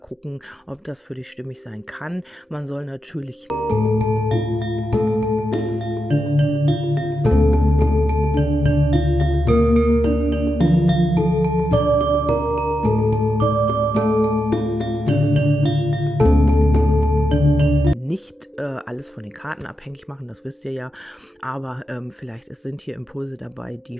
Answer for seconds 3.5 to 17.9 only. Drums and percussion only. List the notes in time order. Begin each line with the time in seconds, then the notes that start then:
3.54 kendang slap
3.85 kendang slap
4.01 kendang low
4.17 kendang slap
4.31 kendang high, kendang low
4.78 kendang slap
4.93 kendang low
5.07 kendang slap
5.23 kendang low
5.39 kendang slap
5.53 kendang high
5.68 kendang slap
5.97 kendang slap
6.26 kendang slap
6.40 kendang low
6.55 kendang slap
6.69 kendang low
6.83 kendang slap
6.97 kendang high
7.12 kendang slap
7.25 kendang low
7.53 kendang slap, kendang high
7.68 kendang slap
7.82 kendang slap, kendang high, kendang low
8.09 kendang slap
8.24 kendang slap
8.38 kendang slap
8.65 kendang slap, kendang low
8.93 kendang low
9.21 kendang slap, kendang high
9.34 kendang slap
9.47 kendang high, kendang low
9.76 kendang slap
9.90 kendang slap
10.04 kendang slap, kendang high, kendang low
10.32 kendang slap
10.47 kendang slap
10.61 kendang slap, kendang high
10.74 kendang slap
10.88 kendang slap, kendang low
11.16 kendang low
11.59 kendang slap
11.72 kendang low
12.01 kendang slap, kendang high
12.15 kendang slap
12.29 kendang slap, kendang high, kendang low
12.57 kendang slap
12.71 kendang slap
12.85 kendang slap
12.99 kendang slap
13.12 kendang slap, kendang low
13.41 kendang low
13.69 kendang slap, kendang high
13.96 kendang high, kendang low
14.25 kendang slap
14.39 kendang slap
14.52 kendang slap, kendang high, kendang low
14.80 kendang slap, kendang high
14.95 kendang slap
15.08 kendang slap, kendang high
15.23 kendang slap
15.37 kendang slap, kendang low
15.65 kendang low
15.93 kendang slap
16.07 kendang slap
16.21 kendang low
16.48 kendang slap, kendang high
16.61 kendang slap
16.74 kendang slap, kendang high, kendang low
17.02 kendang slap
17.17 kendang slap
17.31 kendang slap
17.46 kendang slap
17.60 kendang slap, kendang low
17.88 kendang low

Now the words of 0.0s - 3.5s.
gucken, ob das für dich stimmig sein kann. Man soll natürlich